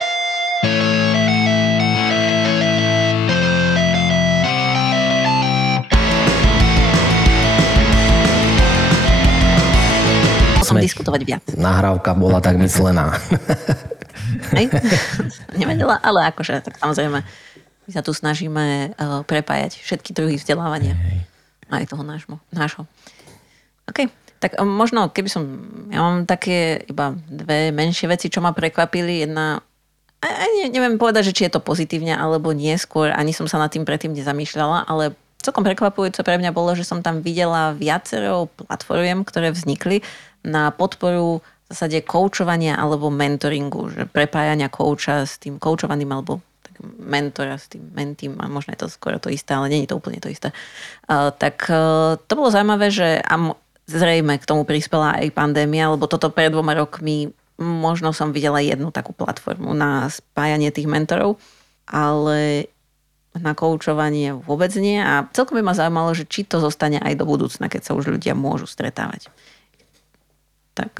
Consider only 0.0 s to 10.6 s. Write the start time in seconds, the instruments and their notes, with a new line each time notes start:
0.01 overdriven electric guitar F5
0.63 distorted electric guitar A2 E3 A3, overdriven electric guitar C#5
0.81 overdriven electric guitar C#5
1.14 overdriven electric guitar E5
1.28 overdriven electric guitar F#5
1.46 overdriven electric guitar E5
1.80 overdriven electric guitar F#5
1.95 distorted electric guitar A2 E3 A3
2.11 overdriven electric guitar E5
2.29 overdriven electric guitar E5
2.45 overdriven electric guitar C#5
2.61 overdriven electric guitar E5
2.79 overdriven electric guitar E5
3.28 distorted electric guitar F2 C3 F3, overdriven electric guitar C5
3.43 overdriven electric guitar C5
3.76 overdriven electric guitar E5
3.94 overdriven electric guitar F5
4.11 overdriven electric guitar E5
4.44 distorted electric guitar C3 G3 C4, overdriven electric guitar F#5
4.75 overdriven electric guitar G5
4.92 overdriven electric guitar E5
5.11 overdriven electric guitar E5
5.26 overdriven electric guitar A5
5.42 overdriven electric guitar G5
5.92 picked electric bass A1, distorted electric guitar A2 E3 A3 C#4 E4, overdriven electric guitar C#5, kick, crash
6.08 picked electric bass A1, overdriven electric guitar C#5, crash
6.27 picked electric bass A1, snare, crash
6.42 picked electric bass C#2, distorted electric guitar A2 E3 A3 C#4 E4, overdriven electric guitar E5, kick, crash
6.60 picked electric bass A1, overdriven electric guitar F#5, kick, crash
6.76 picked electric bass A1, overdriven electric guitar E5, kick, crash
6.93 picked electric bass E2, distorted electric guitar A2 E3 A3 C#4 E4, snare, crash
7.09 picked electric bass A1, overdriven electric guitar F#5, crash
7.24 picked electric bass A1, distorted electric guitar A2 E3 A3 C#4 E4, kick, crash
7.42 picked electric bass A1, overdriven electric guitar E5, crash
7.59 picked electric bass A1, overdriven electric guitar E5, snare, crash
7.74 picked electric bass C#2, distorted electric guitar A2 E3 A3 C#4 E4, overdriven electric guitar C#5, kick, crash
7.92 picked electric bass A1, overdriven electric guitar E5, kick, crash
8.09 picked electric bass A1, overdriven electric guitar E5, kick, crash
8.24 picked electric bass E2, distorted electric guitar A2 E3 A3 C#4 E4, snare, crash
8.41 picked electric bass A1, crash
8.57 picked electric bass F1, distorted electric guitar F2 C3 F3 A3 C4 F4, overdriven electric guitar C5, kick, crash
8.73 picked electric bass F1, overdriven electric guitar C5, crash
8.90 picked electric bass F1, snare, crash
9.05 picked electric bass A1, distorted electric guitar C4 F4, overdriven electric guitar E5, kick, crash
9.09 distorted electric guitar F3 A3
9.24 picked electric bass F1, overdriven electric guitar F5, kick, crash
9.41 picked electric bass F1, overdriven electric guitar E5, kick, crash
9.56 picked electric bass C2, distorted electric guitar F3 A3 C4 F4, snare, crash
9.72 picked electric bass A1, distorted electric guitar A2 E3 A3 C#4 E4, overdriven electric guitar F#5, kick, crash
9.89 picked electric bass A1, overdriven electric guitar E5, crash
10.05 picked electric bass A1, overdriven electric guitar C#5, crash
10.22 picked electric bass A1, distorted electric guitar A2 E3 A3 C#4 E4, overdriven electric guitar E5, snare, crash
10.40 picked electric bass C#2, overdriven electric guitar C#5, kick, crash
10.55 picked electric bass A1, overdriven electric guitar A5, kick, crash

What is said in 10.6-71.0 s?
tom smeč. diskutovať viac. Nahrávka bola tak myslená. Hej? Nevedela, ale akože, tak samozrejme, my sa tu snažíme uh, prepájať všetky druhy vzdelávania. Aj toho nášho. nášho. OK. Tak um, možno, keby som... Ja mám také iba dve menšie veci, čo ma prekvapili. Jedna ne, neviem povedať, že či je to pozitívne alebo nie, skôr ani som sa nad tým predtým nezamýšľala, ale celkom prekvapujúce pre mňa bolo, že som tam videla viacero platformiem, ktoré vznikli na podporu v zásade koučovania alebo mentoringu, že prepájania kouča s tým koučovaným alebo mentora s tým mentým a možno je to skoro to isté, ale je to úplne to isté. Uh, tak uh, to bolo zaujímavé, že a zrejme k tomu prispela aj pandémia, lebo toto pred dvoma rokmi možno som videla jednu takú platformu na spájanie tých mentorov, ale na koučovanie vôbec nie a celkom by ma zaujímalo, že či to zostane aj do budúcna, keď sa už ľudia môžu stretávať. Tak